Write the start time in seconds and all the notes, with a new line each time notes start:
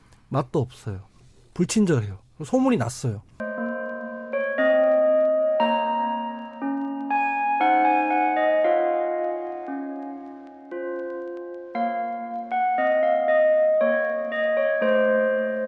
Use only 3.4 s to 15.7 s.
Already playing: C5 D#5
3.58 A#3
4.33 C#5
4.58 C4 D#5
5.59 A#3 C#5 A#5
6.62 C#4
7.11 G#5
7.60 D#4 C5 F#5
7.85 G#5
8.10 F#5
8.36 D#5
8.64 F4 C#5 F5
9.68 C#4
10.72 F4 C5
11.75 A#3 C#5 F5
12.52 F#5
12.78 C4 D#5
13.03 F5
13.28 D#5
13.81 A#3 C#5
14.32 D#5
14.57 C#5
14.81 A3 C5 D#5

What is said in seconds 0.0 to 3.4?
맛도 없어요. 불친절해요. 소문이 났어요.